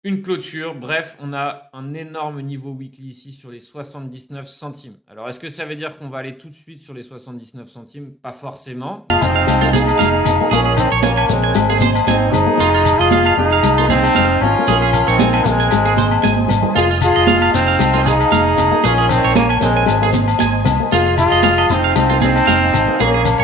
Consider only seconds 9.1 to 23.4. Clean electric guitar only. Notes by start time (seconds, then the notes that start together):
9.36 F5
9.61 F4
9.73 G#4
9.99 F5
10.51 G#4
10.65 G#4
10.92 C#5
11.03 G#5
11.17 G#5
11.44 G#5
11.70 G#4
11.82 C5
12.08 G#5
12.60 F4
12.74 F4
13.01 D#5
13.12 F5
13.26 F5
13.53 F5
13.78 F4
13.90 G#4
14.16 F5
14.68 G#4
14.82 G#4
15.08 C#5
15.20 G#5
15.34 G#5
15.60 G#5
15.85 G#4
15.98 C5
16.24 G#5
16.76 F4
16.91 F4
17.16 D#5
17.28 F5
17.42 F5
17.68 F5
17.94 F4
18.06 G#4
18.32 F5
18.84 G#4
18.98 G#4
19.25 C#5
19.36 G#5
19.50 G#5
19.77 G#5
20.03 G#4
20.14 muted clean electric guitar stroke
20.40 G#5
20.92 F4
21.06 F4
21.32 D#5
21.44 F5
21.58 D#5
21.84 F5
22.10 F4
22.22 G#4
22.47 F5
23.00 G#4
23.14 G#4
23.40 C#5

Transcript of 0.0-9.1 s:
une clôture. Bref, on a un énorme niveau weekly ici sur les 79 centimes. Alors, est-ce que ça veut dire qu'on va aller tout de suite sur les 79 centimes? Pas forcément,